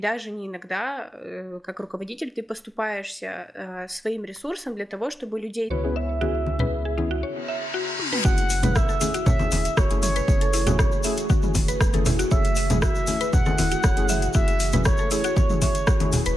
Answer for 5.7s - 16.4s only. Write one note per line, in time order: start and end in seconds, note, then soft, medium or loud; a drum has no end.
5.70 7.23 C#2 medium
5.70 7.19 C#3 medium
5.70 5.81 B3 medium
5.70 7.19 B3 medium
5.70 5.81 C#4 medium
5.70 5.81 E4 medium
5.70 7.19 E4 medium
5.70 5.81 G#4 medium
5.70 7.19 G#4 medium
5.70 5.97 B4 medium
5.70 5.82 C#5 medium
5.70 high conga medium
5.84 6.18 B3 loud
5.84 6.18 C#4 medium
5.84 6.18 E4 medium
5.84 6.18 G#4 loud
5.96 7.23 E5 loud
5.96 6.03 E5 medium
6.21 6.39 B3 medium
6.21 6.39 C#4 medium
6.21 6.39 E4 medium
6.21 6.34 F#4 loud
6.21 6.39 G#4 loud
6.21 high conga medium
6.46 high conga medium
6.59 6.95 B3 medium
6.59 6.95 C#4 medium
6.59 6.95 E4 medium
6.59 6.95 G#4 medium
6.59 6.71 B4 loud
6.59 low conga medium
6.85 6.97 G#4 medium
6.97 7.09 B3 medium
6.97 7.09 C#4 medium
6.97 7.09 E4 medium
6.97 7.09 G#4 loud
6.97 high conga medium
7.11 7.17 F#4 loud
7.23 7.35 C#5 medium
7.23 reverse cymbal medium
7.48 7.56 E5 medium
7.74 7.86 F#4 loud
7.99 high tom medium
8.12 8.24 B4 loud
8.12 mid tom medium
8.25 8.81 F#1 loud
8.25 16.34 E3 medium
8.25 8.43 A3 medium
8.25 16.34 A3 medium
8.25 8.42 C#4 medium
8.25 8.43 E4 medium
8.25 16.34 F#4 medium
8.25 8.37 F#4 loud
8.25 8.43 G#4 loud
8.25 16.34 G#4 medium
8.25 8.77 F#5 loud
8.25 kick loud
8.25 impact medium
8.25 shaker soft
8.37 closed hi-hat soft
8.37 shaker soft
8.50 open hi-hat medium
8.50 shaker medium
8.63 8.98 A3 medium
8.63 8.98 C#4 medium
8.63 8.98 E4 medium
8.63 8.98 G#4 medium
8.63 8.75 B4 loud
8.63 closed hi-hat medium
8.63 mid tom loud
8.63 low conga medium
8.63 shaker soft
8.75 9.26 E5 loud
8.75 kick loud
8.75 cross-stick loud
8.75 shaker medium
8.89 9.00 A4 medium
8.89 shaker soft
9.01 9.12 A3 medium
9.01 9.12 C#4 medium
9.01 9.12 E4 medium
9.01 9.13 E4 medium
9.01 9.12 G#4 loud
9.01 open hi-hat medium
9.01 high conga medium
9.01 shaker loud
9.14 9.21 F#4 loud
9.14 closed hi-hat medium
9.14 shaker soft
9.26 9.38 C#5 medium
9.26 9.79 E5 loud
9.26 kick loud
9.26 low conga loud
9.26 shaker medium
9.39 9.87 A3 medium
9.39 9.87 C#4 medium
9.39 9.87 E4 medium
9.39 9.87 G#4 medium
9.39 high conga loud
9.39 shaker soft
9.52 9.68 E1 loud
9.52 9.59 E5 medium
9.52 open hi-hat loud
9.52 high conga loud
9.52 shaker medium
9.65 closed hi-hat medium
9.65 shaker soft
9.77 9.85 E1 loud
9.77 9.90 F#4 loud
9.77 10.02 C#5 medium
9.77 kick loud
9.77 cross-stick loud
9.77 high conga medium
9.77 shaker medium
9.90 10.20 F#1 medium
9.90 10.25 A3 loud
9.90 10.25 C#4 medium
9.90 10.25 E4 medium
9.90 10.25 G#4 loud
9.90 closed hi-hat soft
9.90 shaker soft
10.03 11.00 C#5 medium
10.03 mid tom medium
10.03 open hi-hat medium
10.03 shaker loud
10.16 10.28 B4 loud
10.16 closed hi-hat medium
10.16 shaker soft
10.28 10.84 F#1 loud
10.28 10.46 A3 medium
10.28 10.46 C#4 medium
10.28 10.46 E4 medium
10.28 10.46 G#4 loud
10.28 kick loud
10.28 shaker medium
10.41 10.53 A4 medium
10.41 closed hi-hat soft
10.41 shaker soft
10.53 10.65 E4 medium
10.53 open hi-hat loud
10.53 shaker medium
10.67 11.01 A3 medium
10.67 11.01 C#4 medium
10.67 11.01 E4 medium
10.67 10.73 F#4 loud
10.67 11.01 G#4 medium
10.67 closed hi-hat medium
10.67 mid tom medium
10.67 low conga loud
10.67 shaker soft
10.79 10.91 C#5 medium
10.79 kick loud
10.79 cross-stick loud
10.79 shaker medium
10.92 shaker soft
11.03 11.16 A3 medium
11.03 11.16 C#4 medium
11.03 11.16 E4 medium
11.03 11.16 G#4 loud
11.03 11.12 E5 medium
11.03 open hi-hat medium
11.03 shaker loud
11.17 closed hi-hat medium
11.17 shaker soft
11.30 11.42 F#4 loud
11.30 kick loud
11.30 high conga loud
11.30 shaker medium
11.42 11.91 A3 medium
11.42 11.91 C#4 medium
11.42 11.91 E4 medium
11.42 11.91 G#4 medium
11.42 mid tom medium
11.42 shaker soft
11.55 11.71 E1 loud
11.55 kick medium
11.55 open hi-hat loud
11.55 high conga loud
11.55 shaker medium
11.68 11.80 B4 loud
11.68 closed hi-hat medium
11.68 shaker soft
11.81 11.89 E1 loud
11.81 kick loud
11.81 cross-stick loud
11.81 shaker medium
11.93 12.24 F#1 medium
11.93 12.28 A3 loud
11.93 12.28 C#4 medium
11.93 12.28 E4 medium
11.93 12.28 G#4 loud
11.93 12.05 A4 medium
11.93 closed hi-hat soft
11.93 high conga loud
11.93 shaker soft
12.06 12.18 E4 medium
12.06 open hi-hat medium
12.06 low conga loud
12.06 shaker medium
12.19 12.26 F#4 loud
12.19 closed hi-hat medium
12.19 shaker soft
12.31 12.87 F#1 loud
12.31 12.49 A3 medium
12.31 12.49 C#4 medium
12.31 12.49 E4 medium
12.31 12.49 G#4 loud
12.31 12.43 C#5 medium
12.31 12.79 E5 loud
12.31 kick loud
12.31 shaker medium
12.44 closed hi-hat soft
12.44 shaker soft
12.56 12.64 E5 medium
12.56 open hi-hat loud
12.56 shaker loud
12.70 13.05 A3 medium
12.70 13.05 C#4 medium
12.70 13.05 E4 medium
12.70 13.05 G#4 medium
12.70 closed hi-hat medium
12.70 mid tom medium
12.70 low conga loud
12.70 shaker soft
12.82 12.95 F#4 loud
12.82 13.30 E5 loud
12.82 kick loud
12.82 cross-stick loud
12.82 shaker medium
12.95 shaker soft
13.07 13.19 A3 loud
13.07 13.19 C#4 medium
13.07 13.19 E4 medium
13.07 13.19 G#4 loud
13.07 open hi-hat medium
13.07 high conga medium
13.07 shaker loud
13.21 13.32 B4 loud
13.21 closed hi-hat medium
13.21 shaker soft
13.33 14.31 F#5 loud
13.33 kick loud
13.33 low conga loud
13.33 shaker medium
13.46 13.94 A3 medium
13.46 13.94 C#4 medium
13.46 13.94 E4 medium
13.46 13.94 G#4 medium
13.46 13.58 A4 medium
13.46 high conga loud
13.46 shaker soft
13.58 13.74 E1 loud
13.58 13.70 E4 medium
13.58 open hi-hat medium
13.58 high conga loud
13.58 shaker medium
13.71 13.78 F#4 loud
13.71 closed hi-hat medium
13.71 shaker soft
13.83 13.92 E1 loud
13.83 13.96 C#5 medium
13.83 kick loud
13.83 cross-stick loud
13.83 high conga medium
13.83 shaker medium
13.97 14.27 F#1 medium
13.97 14.32 A3 loud
13.97 14.32 C#4 medium
13.97 14.32 E4 medium
13.97 14.32 G#4 loud
13.97 closed hi-hat soft
13.97 shaker soft
14.09 14.16 E5 medium
14.09 mid tom medium
14.09 open hi-hat medium
14.09 shaker loud
14.22 closed hi-hat medium
14.22 shaker soft
14.33 14.91 F#1 loud
14.33 14.53 A3 medium
14.33 14.53 C#4 medium
14.33 14.53 E4 medium
14.33 14.47 F#4 loud
14.33 14.53 G#4 loud
14.33 14.82 E5 loud
14.33 kick loud
14.33 shaker medium
14.48 closed hi-hat soft
14.48 shaker soft
14.60 open hi-hat medium
14.60 shaker medium
14.72 15.08 A3 medium
14.72 15.08 C#4 medium
14.72 15.08 E4 medium
14.72 15.08 G#4 medium
14.72 14.85 B4 loud
14.72 closed hi-hat medium
14.72 mid tom medium
14.72 low conga medium
14.72 shaker soft
14.85 15.09 C#5 medium
14.85 kick loud
14.85 cross-stick loud
14.85 shaker medium
14.98 15.11 A4 medium
14.98 shaker soft
15.11 15.22 A3 medium
15.11 15.22 C#4 medium
15.11 15.22 E4 medium
15.11 15.23 E4 medium
15.11 15.22 G#4 loud
15.11 15.58 C#5 loud
15.11 open hi-hat medium
15.11 shaker loud
15.24 15.31 F#4 loud
15.24 closed hi-hat medium
15.24 shaker soft
15.37 15.48 C#5 medium
15.37 kick loud
15.37 high conga medium
15.37 shaker medium
15.49 15.97 A3 medium
15.49 15.97 C#4 medium
15.49 15.97 E4 medium
15.49 15.97 G#4 medium
15.49 mid tom medium
15.49 shaker soft
15.62 16.09 C#5 medium
15.62 15.69 E5 medium
15.62 kick medium
15.62 open hi-hat medium
15.62 high conga medium
15.62 shaker loud
15.75 closed hi-hat medium
15.75 shaker soft
15.87 16.00 F#4 loud
15.87 kick loud
15.87 cross-stick loud
15.87 shaker medium
16.00 16.35 A3 loud
16.00 16.35 C#4 medium
16.00 16.35 E4 medium
16.00 16.35 G#4 loud
16.00 closed hi-hat soft
16.00 high conga loud
16.00 shaker soft
16.12 open hi-hat medium
16.12 low conga medium
16.12 shaker medium
16.25 16.33 E1 medium
16.25 16.36 B4 loud
16.25 closed hi-hat medium
16.25 shaker soft